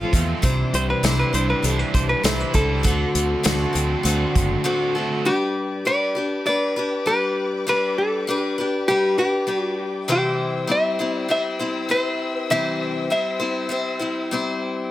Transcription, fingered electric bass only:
0.13 0.32 E2 medium
0.43 0.62 C2 medium
0.73 0.92 C2 medium
1.03 1.22 C2 medium
1.33 1.53 C2 medium
1.63 1.82 C2 loud
1.94 2.13 C2 medium
2.24 2.43 C2 medium
2.55 2.85 C#2 medium
2.85 3.04 D2 loud
3.15 3.34 D2 loud
3.45 3.64 D2 medium
3.75 3.94 D2 medium
4.04 4.24 D2 medium
4.35 4.55 F#1 medium

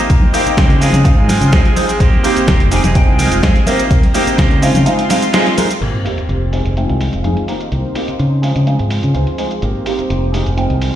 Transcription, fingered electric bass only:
0.10 0.20 C2 medium
0.46 muted fingered electric bass stroke soft
0.57 0.90 C#3 loud
0.94 1.13 C#3 medium
1.17 1.37 G#2 medium
1.41 1.51 C#3 medium
1.53 1.63 C#2 medium
2.00 2.11 G#1 medium
2.37 muted fingered electric bass stroke soft
2.48 2.81 F1 loud
2.84 3.04 F1 medium
3.08 3.28 C2 medium
3.32 3.41 F1 medium
3.43 3.54 F2 medium
3.91 4.01 C2 medium
4.27 muted fingered electric bass stroke soft
4.38 4.71 C#3 loud
4.74 4.86 C#3 medium
5.81 5.92 G#1 medium
6.18 muted fingered electric bass stroke soft
6.29 6.62 F1 medium
6.65 6.85 F1 medium
6.90 7.09 C2 medium
7.13 7.22 F1 medium
7.25 7.35 F2 medium
7.72 7.82 C2 medium
8.08 muted fingered electric bass stroke soft
8.20 8.52 C#3 medium
8.56 8.75 C#3 medium
8.80 8.99 G#2 medium
9.04 9.13 C#3 medium
9.15 9.25 C#2 medium
9.62 9.73 G#1 medium
9.99 muted fingered electric bass stroke soft
10.10 10.43 F1 medium
10.47 10.66 F1 medium
10.70 10.89 C2 medium

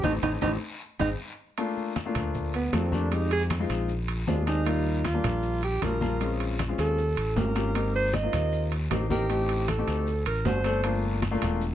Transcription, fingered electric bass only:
0.03 0.18 A1 loud
0.22 0.37 A1 loud
0.42 0.56 A1 loud
1.00 1.14 G#1 loud
2.15 2.69 D2 medium
2.73 3.64 F2 medium
3.69 4.24 A#1 medium
4.28 5.18 D#2 loud
5.24 5.78 A#1 medium
5.82 6.73 A#1 medium
6.78 7.14 D#2 medium
7.17 7.35 A1 medium
7.36 8.27 G#1 medium
8.33 8.87 D#2 medium
8.91 9.82 A1 loud
9.88 10.23 D2 loud
10.26 10.44 A1 medium
10.45 11.36 G1 medium
11.42 11.74 E1 medium

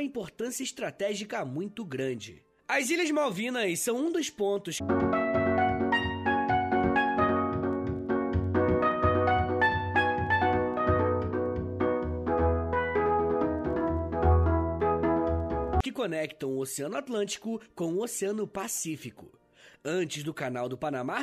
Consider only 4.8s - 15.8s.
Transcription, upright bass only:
4.80 4.98 F#2 medium
5.00 5.32 F#3 medium
5.34 5.67 F#2 medium
5.69 6.01 F#2 medium
6.03 6.25 F#2 medium
6.48 6.81 F#2 medium
6.83 7.16 F#3 medium
7.18 7.51 F#2 medium
7.53 7.85 F#2 medium
7.87 8.09 F#2 medium
8.33 8.66 F#2 loud
8.68 9.01 F#3 medium
9.03 9.35 F#2 medium
9.38 9.70 F#2 medium
9.72 9.93 F#2 medium
10.18 10.51 F#2 loud
10.53 10.85 F#3 medium
10.87 11.20 F#2 medium
11.22 11.54 F#2 medium
11.56 11.78 F#2 medium
12.02 12.35 E2 medium
12.38 13.26 E2 medium
13.41 13.52 E2 medium
13.64 13.87 C#2 medium
13.87 14.21 E2 medium
14.23 15.12 E2 medium
15.27 15.38 E2 medium
15.50 15.72 C#2 medium
15.73 15.81 D#2 medium

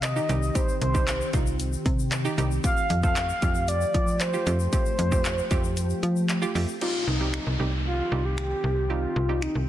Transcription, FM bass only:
0.00 0.19 C3 medium
0.29 0.50 C2 medium
0.81 1.24 C2 medium
1.34 1.76 C2 medium
1.86 2.28 C3 medium
2.38 2.59 C2 medium
2.90 3.32 F2 medium
3.42 3.85 F2 medium
3.94 4.37 F3 medium
4.47 4.68 F2 loud
4.99 5.41 F2 loud
5.51 5.93 F2 medium
6.03 6.45 F3 medium
6.55 6.66 F2 medium
7.07 7.39 C2 medium
7.47 7.57 C2 medium
7.60 8.02 C2 medium
8.12 8.54 C2 medium
8.64 9.06 C2 medium
9.16 9.48 C2 medium
9.55 9.66 C2 medium

